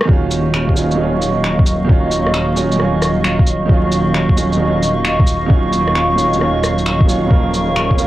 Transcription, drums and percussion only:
0.01 cross-stick medium
0.09 kick loud
0.31 shaker medium
0.54 finger snap loud
0.69 kick medium
0.76 shaker medium
0.91 shaker soft
1.22 shaker medium
1.44 finger snap loud
1.59 kick loud
1.66 shaker medium
1.89 kick loud
2.11 shaker medium
2.27 cross-stick soft
2.34 finger snap loud
2.57 shaker medium
2.72 shaker soft
2.80 cross-stick soft
3.02 cross-stick medium
3.02 shaker medium
3.24 finger snap loud
3.39 kick loud
3.47 shaker medium
3.69 kick loud
3.92 shaker medium
4.14 finger snap loud
4.29 kick medium
4.37 shaker medium
4.53 shaker soft
4.83 shaker medium
5.05 finger snap loud
5.20 kick loud
5.27 shaker medium
5.50 kick loud
5.73 shaker medium
5.88 cross-stick soft
5.95 finger snap loud
6.18 shaker medium
6.33 shaker soft
6.41 cross-stick soft
6.63 cross-stick medium
6.63 shaker medium
6.78 shaker soft
6.86 finger snap loud
7.00 kick loud
7.09 shaker medium
7.31 kick loud
7.54 shaker medium
7.76 finger snap loud
7.91 kick medium
7.98 shaker medium

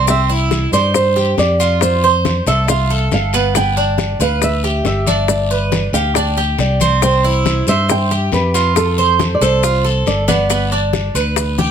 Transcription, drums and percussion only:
0.08 high bongo medium
0.08 high conga soft
0.08 long guiro medium
0.08 maracas medium
0.30 high conga soft
0.30 maracas soft
0.51 high bongo medium
0.51 high conga medium
0.51 short guiro medium
0.51 maracas soft
0.73 high bongo soft
0.73 high conga soft
0.73 short guiro medium
0.73 maracas medium
0.94 high bongo medium
0.94 high conga soft
0.94 long guiro medium
0.94 maracas medium
1.16 high bongo soft
1.16 high conga soft
1.16 maracas soft
1.38 high bongo soft
1.38 low bongo medium
1.38 high conga soft
1.38 short guiro medium
1.38 maracas soft
1.59 high bongo soft
1.59 short guiro medium
1.59 maracas medium
1.81 high bongo medium
1.81 high conga soft
1.81 long guiro medium
1.81 maracas medium
2.04 high conga soft
2.04 maracas soft
2.25 high bongo medium
2.25 high conga medium
2.25 short guiro medium
2.25 maracas soft
2.46 high bongo soft
2.46 high conga soft
2.46 short guiro medium
2.46 maracas medium
2.68 high bongo medium
2.68 high conga soft
2.68 long guiro medium
2.68 maracas medium
2.90 high bongo soft
2.90 high conga soft
2.90 maracas soft
3.11 high bongo soft
3.11 low bongo medium
3.11 high conga soft
3.11 short guiro medium
3.11 maracas soft
3.33 high bongo soft
3.33 short guiro medium
3.33 maracas medium
3.54 high bongo medium
3.54 high conga soft
3.54 long guiro medium
3.54 maracas medium
3.76 high conga soft
3.76 maracas soft
3.98 high bongo medium
3.98 high conga medium
3.98 short guiro medium
3.98 maracas soft
4.19 high bongo soft
4.19 high conga soft
4.19 short guiro medium
4.19 maracas medium
4.41 high bongo medium
4.41 high conga soft
4.41 long guiro medium
4.41 maracas medium
4.63 high bongo soft
4.63 high conga soft
4.63 maracas soft
4.85 high bongo soft
4.85 low bongo medium
4.85 high conga soft
4.85 short guiro medium
4.85 maracas soft
5.06 high bongo soft
5.06 high conga medium
5.06 short guiro medium
5.06 maracas medium
5.28 high bongo medium
5.28 high conga soft
5.28 long guiro medium
5.28 maracas medium
5.51 high conga soft
5.51 maracas soft
5.72 high bongo medium
5.72 high conga medium
5.72 short guiro medium
5.72 maracas soft
5.93 high bongo soft
5.93 high conga soft
5.93 short guiro medium
5.93 maracas medium
6.15 high bongo medium
6.15 high conga soft
6.15 long guiro medium
6.15 maracas medium
6.37 high bongo soft
6.37 high conga soft
6.37 maracas soft
6.58 high bongo soft
6.58 low bongo medium
6.58 high conga soft
6.58 short guiro medium
6.58 maracas soft
6.80 high bongo soft
6.80 high conga medium
6.80 short guiro medium
6.80 maracas medium
7.02 high bongo medium
7.02 high conga soft
7.02 long guiro medium
7.02 maracas medium
7.24 high conga soft
7.24 maracas soft
7.45 high bongo medium
7.45 high conga medium
7.45 short guiro medium
7.45 maracas soft
7.67 high bongo soft
7.67 high conga soft
7.67 short guiro medium
7.67 maracas medium
7.88 high bongo medium
7.88 high conga soft
7.88 long guiro medium
7.88 maracas medium
8.11 high bongo soft
8.11 high conga soft
8.11 maracas soft
8.32 high bongo soft
8.32 low bongo medium
8.32 high conga soft
8.32 short guiro medium
8.32 maracas soft
8.54 high bongo soft
8.54 short guiro medium
8.54 maracas medium
8.76 high bongo medium
8.76 high conga soft
8.76 long guiro medium
8.76 maracas medium
8.98 high conga soft
8.98 maracas soft
9.19 high bongo medium
9.19 high conga medium
9.19 short guiro medium
9.19 maracas soft
9.41 high bongo soft
9.41 high conga soft
9.41 short guiro medium
9.41 maracas medium
9.63 high bongo medium
9.63 high conga soft
9.63 long guiro medium
9.63 maracas medium
9.85 high bongo soft
9.85 high conga soft
9.85 maracas soft
10.06 high bongo soft
10.06 low bongo medium
10.06 high conga soft
10.06 short guiro medium
10.06 maracas soft
10.28 high bongo soft
10.28 high conga medium
10.28 short guiro medium
10.28 maracas medium
10.50 high bongo medium
10.50 high conga soft
10.50 long guiro medium
10.50 maracas medium
10.72 high conga soft
10.72 maracas soft
10.93 high bongo medium
10.93 high conga medium
10.93 short guiro medium
10.93 maracas soft
11.15 high bongo soft
11.15 high conga soft
11.15 short guiro medium
11.15 maracas medium
11.36 high bongo medium
11.36 high conga soft
11.36 long guiro medium
11.36 maracas medium
11.58 high bongo soft
11.58 high conga medium
11.58 maracas soft

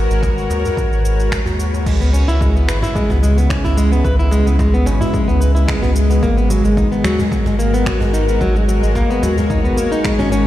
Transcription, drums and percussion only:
0.11 djembe tone soft
0.11 cabasa soft
0.23 kick medium
0.23 djembe slap medium
0.23 cabasa soft
0.38 cabasa soft
0.50 djembe slap medium
0.50 djembe tone medium
0.50 cabasa medium
0.65 djembe bass medium
0.65 cabasa soft
0.77 kick loud
0.77 cabasa soft
0.93 cabasa soft
1.05 cabasa medium
1.20 cabasa soft
1.32 finger snap medium
1.32 kick medium
1.32 cabasa soft
1.46 djembe bass medium
1.46 cabasa soft
1.60 cabasa medium
1.74 djembe tone medium
1.74 cabasa soft
1.86 kick loud
1.86 crash medium
1.86 cabasa soft
2.02 cabasa soft
2.14 cabasa medium
2.29 cabasa soft
2.41 kick loud
2.41 cabasa soft
2.56 cabasa soft
2.68 finger snap medium
2.68 djembe tone medium
2.68 cabasa medium
2.82 djembe bass medium
2.82 cabasa soft
2.95 kick loud
2.95 cabasa soft
3.10 djembe slap soft
3.10 djembe tone medium
3.10 djembe bass medium
3.10 cabasa soft
3.23 cabasa medium
3.38 cabasa soft
3.50 finger snap medium
3.50 kick loud
3.50 cabasa soft
3.64 djembe tone medium
3.64 djembe bass medium
3.64 cabasa soft
3.78 cabasa medium
3.93 cabasa soft
4.05 kick loud
4.05 cabasa soft
4.20 cabasa soft
4.31 djembe slap soft
4.31 cabasa medium
4.47 cabasa soft
4.59 kick loud
4.59 djembe slap medium
4.59 cabasa soft
4.74 cabasa soft
4.86 djembe slap medium
4.86 djembe tone medium
4.86 cabasa medium
5.01 djembe bass medium
5.01 cabasa soft
5.14 kick loud
5.14 cabasa medium
5.29 cabasa soft
5.41 cabasa medium
5.56 cabasa soft
5.68 finger snap medium
5.68 kick loud
5.68 cabasa soft
5.83 djembe bass medium
5.83 cabasa soft
5.96 cabasa medium
6.11 djembe tone medium
6.11 cabasa soft
6.23 kick loud
6.23 cabasa soft
6.38 cabasa soft
6.50 cabasa medium
6.65 cabasa soft
6.77 kick loud
6.77 cabasa soft
6.92 cabasa soft
7.04 finger snap medium
7.04 djembe tone medium
7.04 cabasa medium
7.19 djembe bass medium
7.19 cabasa soft
7.32 kick loud
7.32 cabasa soft
7.46 djembe slap soft
7.46 djembe tone medium
7.46 djembe bass medium
7.46 cabasa soft
7.60 cabasa medium
7.74 cabasa soft
7.86 finger snap medium
7.86 kick loud
7.86 cabasa soft
8.01 djembe tone medium
8.01 djembe bass medium
8.01 cabasa soft
8.14 cabasa medium
8.29 cabasa soft
8.41 kick loud
8.41 cabasa soft
8.56 cabasa soft
8.69 djembe slap soft
8.69 cabasa medium
8.83 cabasa soft
8.95 kick loud
8.95 djembe slap medium
8.95 cabasa soft
9.11 cabasa soft
9.23 djembe slap soft
9.23 djembe tone medium
9.23 cabasa medium
9.38 djembe bass medium
9.38 cabasa soft
9.50 kick loud
9.50 cabasa soft
9.65 cabasa soft
9.78 cabasa medium
9.92 cabasa soft
10.04 finger snap medium
10.04 kick loud
10.04 cabasa soft
10.19 djembe bass medium
10.19 cabasa soft
10.32 cabasa medium

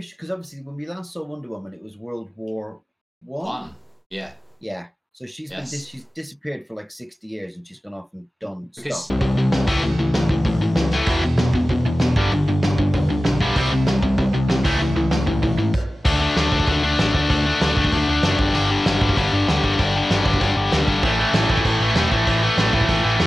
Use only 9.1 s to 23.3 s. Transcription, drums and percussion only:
9.21 kick medium
9.21 open hi-hat medium
9.52 snare loud
9.52 open hi-hat medium
9.68 kick loud
9.68 crash medium
10.14 snare loud
10.14 open hi-hat medium
10.29 kick medium
10.44 kick medium
10.44 open hi-hat medium
10.76 snare loud
10.76 open hi-hat medium
10.91 snare medium
11.06 kick loud
11.06 crash loud
11.38 snare loud
11.38 open hi-hat medium
11.53 kick medium
11.69 kick medium
11.69 open hi-hat medium
12.00 snare loud
12.00 open hi-hat soft
12.16 kick loud
12.31 open hi-hat medium
12.63 snare loud
12.63 open hi-hat medium
12.78 kick medium
12.94 kick medium
12.94 open hi-hat medium
13.24 snare loud
13.24 open hi-hat medium
13.40 kick medium
13.56 kick loud
13.56 crash loud
13.87 snare loud
13.87 open hi-hat medium
14.03 kick medium
14.18 kick loud
14.18 open hi-hat medium
14.50 snare loud
14.50 open hi-hat medium
14.65 kick loud
14.65 crash medium
15.11 snare loud
15.11 open hi-hat medium
15.27 kick medium
15.43 kick medium
15.43 open hi-hat medium
15.74 kick loud
15.74 crash medium
16.05 kick loud
16.05 crash loud
16.05 crash medium
16.36 snare loud
16.36 crash medium
16.52 kick medium
16.60 kick medium
16.67 kick loud
16.67 crash medium
16.99 snare loud
16.99 crash medium
17.14 kick medium
17.30 kick loud
17.30 crash medium
17.61 snare loud
17.61 crash medium
17.77 kick medium
17.85 kick medium
17.92 kick medium
17.92 crash medium
18.23 snare loud
18.23 crash medium
18.39 kick loud
18.54 crash medium
18.86 snare loud
18.86 crash medium
19.01 kick medium
19.09 kick medium
19.17 kick loud
19.17 crash medium
19.48 snare loud
19.48 crash medium
19.64 kick medium
19.79 kick loud
19.79 crash medium
20.11 snare loud
20.11 crash medium
20.26 kick medium
20.34 kick medium
20.41 kick medium
20.41 crash medium
20.72 snare loud
20.72 crash medium
20.88 kick medium
21.03 kick loud
21.03 crash medium
21.34 snare loud
21.34 crash medium
21.49 kick medium
21.57 kick medium
21.65 kick medium
21.65 crash medium
21.95 snare loud
21.95 crash medium
22.12 kick medium
22.27 kick loud
22.27 crash medium
22.58 snare loud
22.58 crash medium
22.73 kick medium
22.81 kick loud
22.89 kick medium
22.89 crash medium
23.20 snare loud
23.20 crash medium

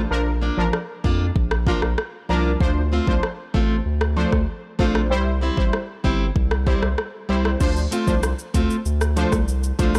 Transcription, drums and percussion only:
0.73 cross-stick loud
1.04 kick medium
1.36 kick loud
1.51 cross-stick loud
1.67 kick loud
1.82 cross-stick medium
1.98 cross-stick medium
2.60 kick loud
3.07 kick loud
3.23 cross-stick loud
3.54 kick medium
4.01 cross-stick loud
4.32 kick loud
4.32 cross-stick medium
4.79 kick loud
4.95 cross-stick loud
5.57 kick loud
5.73 cross-stick loud
6.04 kick medium
6.36 kick loud
6.51 cross-stick loud
6.67 kick loud
6.83 cross-stick medium
6.98 cross-stick medium
7.45 cross-stick loud
7.61 kick loud
7.61 crash medium
7.61 shaker medium
7.76 shaker medium
7.92 closed hi-hat medium
7.92 shaker medium
8.07 kick loud
8.07 shaker medium
8.23 cross-stick loud
8.23 shaker medium
8.39 shaker medium
8.54 kick medium
8.54 closed hi-hat medium
8.54 shaker medium
8.70 shaker medium
8.86 shaker medium
9.01 cross-stick medium
9.01 shaker medium
9.17 closed hi-hat medium
9.17 shaker soft
9.32 kick loud
9.32 cross-stick medium
9.32 shaker medium
9.48 shaker medium
9.63 shaker medium
9.79 kick loud
9.79 closed hi-hat medium
9.79 shaker medium
9.95 cross-stick loud
9.95 shaker medium

